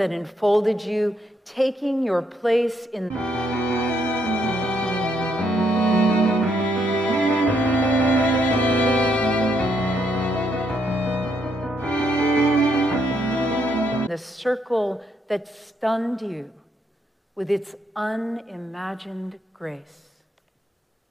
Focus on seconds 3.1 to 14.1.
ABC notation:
X:1
M:6/8
L:1/16
Q:3/8=55
K:Em
V:1 name="Violin"
g12 | ^d6 e6- | e12- | e6 ^d4 z2 |
g6 e6 |]
V:2 name="Violin"
G2 F2 E2 G6 | F6 E6 | C2 D2 E2 G6 | F8- F z3 |
G2 A2 G2 E6 |]
V:3 name="Cello"
B,6 A, F, G, F, E,2 | A,6 G,4 D2 | C6 B,4 A,2 | F,6 z6 |
D6 C A, B,2 A,2 |]
V:4 name="Grand piano" clef=bass
E,, B,, B, B,, E B, E,, B,, B, B,, E B, | F,, F, B, F, ^D B, G,, G, B, G, E B, | A,,, E,, C E,, E C A,,, E,, C E,, E C | B,,, F,, B, F,, E B, B,,, F,, B, F,, ^D B, |
E,, B,, B, B,, E B, C,, C, E C, E C, |]